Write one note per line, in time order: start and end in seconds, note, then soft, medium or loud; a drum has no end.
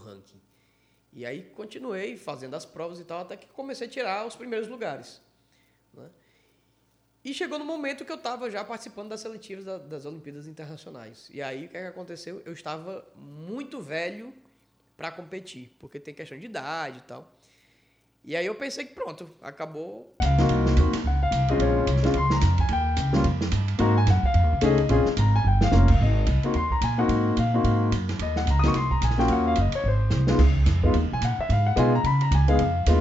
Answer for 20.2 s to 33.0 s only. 20.21 20.48 C#2 medium
20.21 20.49 F5 medium
20.21 hi-hat pedal medium
20.21 ride medium
20.38 20.75 A#3 medium
20.38 20.75 C4 medium
20.38 20.75 D#4 medium
20.38 20.76 F#4 medium
20.38 snare medium
20.38 ride soft
20.49 20.76 C2 medium
20.49 ride medium
20.66 snare medium
20.77 20.92 D#2 medium
20.77 20.92 A#3 medium
20.77 20.93 C4 medium
20.77 20.93 D#4 medium
20.77 20.93 F#4 medium
20.77 hi-hat pedal medium
20.77 ride medium
20.93 muted upright bass stroke soft
20.93 snare soft
20.93 ride medium
21.04 21.31 C#2 medium
21.04 21.22 F#5 medium
21.23 21.47 F5 medium
21.31 21.58 C2 medium
21.31 hi-hat pedal medium
21.31 ride medium
21.48 21.85 G#3 medium
21.48 21.86 C4 medium
21.48 21.86 C#4 medium
21.48 21.86 F4 medium
21.48 21.60 D#5 medium
21.48 ride soft
21.59 21.86 A#1 medium
21.59 22.02 C#5 medium
21.59 ride medium
21.87 22.14 C2 medium
21.87 hi-hat pedal medium
21.87 ride medium
21.96 snare soft
22.03 22.13 G#3 medium
22.03 22.13 C4 medium
22.03 22.14 C#4 medium
22.03 22.14 F4 medium
22.03 snare soft
22.03 ride soft
22.14 22.41 C#2 medium
22.14 22.32 C6 loud
22.14 ride medium
22.30 22.57 A#5 medium
22.30 snare medium
22.41 22.69 F2 medium
22.41 snare soft
22.41 hi-hat pedal medium
22.41 ride medium
22.58 22.70 G#5 medium
22.58 kick medium
22.58 ride soft
22.69 22.96 D#2 medium
22.69 ride medium
22.73 23.12 G5 medium
22.97 23.23 C#2 medium
22.97 hi-hat pedal medium
22.97 ride medium
23.13 23.23 G3 medium
23.13 23.23 A#3 medium
23.13 23.23 C#4 medium
23.13 23.24 F4 medium
23.13 snare medium
23.24 23.51 F2 medium
23.24 ride medium
23.41 snare medium
23.52 23.79 G2 medium
23.52 hi-hat pedal medium
23.52 ride medium
23.68 ride soft
23.78 24.06 G#2 medium
23.78 23.94 A#3 medium
23.78 23.94 C4 medium
23.78 23.95 D#4 medium
23.78 23.95 F#4 medium
23.78 23.97 A#5 medium
23.78 ride medium
23.97 24.07 G#5 loud
24.07 24.22 F#2 medium
24.07 24.25 F#5 medium
24.07 snare soft
24.07 hi-hat pedal medium
24.07 ride medium
24.23 24.60 F5 medium
24.23 muted upright bass stroke soft
24.23 kick medium
24.34 24.43 F2 medium
24.34 ride medium
24.43 24.52 D#2 medium
24.53 24.61 C#2 medium
24.61 24.88 C#2 medium
24.61 24.77 A3 medium
24.61 24.77 C#4 medium
24.61 24.77 D#4 medium
24.61 24.78 G#4 medium
24.61 hi-hat pedal medium
24.61 ride medium
24.65 25.05 D#5 medium
24.78 ride medium
24.89 25.05 A#1 medium
24.89 25.04 C4 medium
24.89 25.05 C#4 medium
24.89 25.05 F4 medium
24.89 25.05 G#4 medium
24.89 ride medium
25.05 muted upright bass stroke soft
25.05 snare soft
25.17 25.44 G#1 medium
25.17 25.34 A#5 medium
25.17 hi-hat pedal medium
25.17 ride medium
25.36 25.45 G#5 loud
25.44 25.71 G1 medium
25.44 25.62 G5 medium
25.61 25.98 F5 medium
25.61 snare medium
25.71 25.99 F1 loud
25.71 25.87 A#3 medium
25.71 25.87 C#4 medium
25.71 25.87 F4 medium
25.71 25.87 A#4 medium
25.71 snare medium
25.71 hi-hat pedal medium
25.88 kick medium
25.88 crash medium
25.99 26.26 G#1 medium
25.99 26.42 D#5 medium
26.27 26.42 C2 medium
26.27 hi-hat pedal medium
26.27 ride medium
26.43 26.54 A#3 medium
26.43 26.54 C4 medium
26.43 26.54 D#4 medium
26.43 26.54 F#4 medium
26.43 muted upright bass stroke soft
26.43 ride soft
26.54 26.81 D#2 medium
26.54 26.71 C6 medium
26.54 ride medium
26.71 26.82 A#5 medium
26.71 kick medium
26.81 27.08 A#2 medium
26.81 26.99 G#5 medium
26.81 hi-hat pedal medium
26.81 ride medium
26.98 27.34 A#3 medium
26.98 27.35 C4 medium
26.98 27.35 D#4 medium
26.98 27.35 F#4 medium
26.98 27.34 F#5 medium
27.08 27.36 G#2 medium
27.08 ride medium
27.37 27.63 A#2 medium
27.37 27.79 F5 medium
27.37 hi-hat pedal soft
27.37 ride medium
27.54 27.90 A#3 medium
27.54 27.90 C4 medium
27.54 27.90 D#4 medium
27.54 27.91 F#4 medium
27.64 27.91 G#2 medium
27.64 ride medium
27.91 28.18 F#2 medium
27.91 hi-hat pedal medium
27.91 ride medium
28.09 snare soft
28.09 ride medium
28.19 28.45 D#2 medium
28.19 28.37 D#5 medium
28.19 ride medium
28.36 28.47 F#5 medium
28.36 snare soft
28.46 28.73 C#2 medium
28.46 hi-hat pedal medium
28.46 ride medium
28.51 28.58 A#5 medium
28.59 28.67 D#6 loud
28.63 28.73 A#3 medium
28.63 28.74 C4 medium
28.63 28.74 D#4 medium
28.63 28.74 F#4 medium
28.63 snare medium
28.63 ride soft
28.68 28.75 C#6 medium
28.74 29.01 C2 medium
28.74 28.91 C6 medium
28.74 snare soft
28.74 ride medium
28.91 29.02 A#5 loud
28.91 kick medium
29.01 29.28 A#1 medium
29.01 29.19 G#5 medium
29.01 hi-hat pedal medium
29.01 ride medium
29.10 snare soft
29.18 29.54 A#3 medium
29.18 29.55 C#4 medium
29.18 29.55 F4 medium
29.18 29.55 F#4 medium
29.18 29.29 G5 medium
29.18 snare soft
29.28 29.56 D#2 medium
29.28 ride medium
29.33 29.47 F#5 medium
29.47 29.57 F5 medium
29.56 29.72 F#1 medium
29.56 hi-hat pedal medium
29.56 ride medium
29.60 29.75 D#5 medium
29.72 29.85 C#5 medium
29.72 muted upright bass stroke soft
29.72 ride medium
29.84 30.11 G#1 medium
29.88 30.37 C5 medium
30.10 30.38 C2 medium
30.10 snare medium
30.10 hi-hat pedal medium
30.27 30.38 G#3 medium
30.27 30.38 B3 medium
30.27 30.38 D#4 medium
30.27 30.39 F4 medium
30.27 snare medium
30.38 30.65 C#2 medium
30.38 kick medium
30.38 snare soft
30.38 crash medium
30.55 kick medium
30.66 30.93 F2 medium
30.66 snare soft
30.66 hi-hat pedal medium
30.66 ride medium
30.83 30.93 G#3 medium
30.83 30.93 B3 medium
30.83 30.94 D#4 medium
30.83 30.94 F4 medium
30.83 kick medium
30.94 31.05 D#2 medium
30.94 ride medium
31.04 31.12 C#2 medium
31.12 31.20 B1 medium
31.12 31.23 G#5 loud
31.21 31.37 A#2 medium
31.21 31.39 F#5 medium
31.21 hi-hat pedal medium
31.21 ride medium
31.38 31.50 E5 medium
31.38 muted upright bass stroke soft
31.49 31.76 G#2 medium
31.49 31.67 F5 medium
31.49 ride medium
31.67 31.77 F#5 medium
31.76 32.03 B2 medium
31.76 31.91 G#3 medium
31.76 31.91 B3 medium
31.76 31.92 D#4 medium
31.76 31.92 F4 medium
31.76 31.94 G#5 medium
31.76 hi-hat pedal medium
31.76 ride medium
31.95 32.05 A#5 loud
32.04 32.31 C#3 medium
32.04 32.21 B5 loud
32.04 ride medium
32.21 32.32 A#5 medium
32.21 ride medium
32.31 32.58 C#2 medium
32.31 32.49 G#5 medium
32.31 hi-hat pedal medium
32.31 ride medium
32.48 32.58 G#3 medium
32.48 32.58 B3 medium
32.48 32.59 D#4 medium
32.48 32.59 G#4 medium
32.48 32.84 F5 medium
32.48 ride soft
32.59 32.86 F2 medium
32.59 ride medium
32.86 33.00 D#2 medium
32.86 33.00 G#3 medium
32.86 33.00 B3 medium
32.86 33.00 D#4 medium
32.86 33.00 F4 medium
32.86 hi-hat pedal medium
32.86 ride medium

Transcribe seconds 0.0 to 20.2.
ranking. E aí continuei fazendo as provas e tal, até que comecei a tirar os primeiros lugares. Né? E chegou no momento que eu estava já participando das seletivas da, das Olimpíadas Internacionais. E aí o que, é que aconteceu? Eu estava muito velho para competir, porque tem questão de idade e tal. E aí eu pensei que pronto, acabou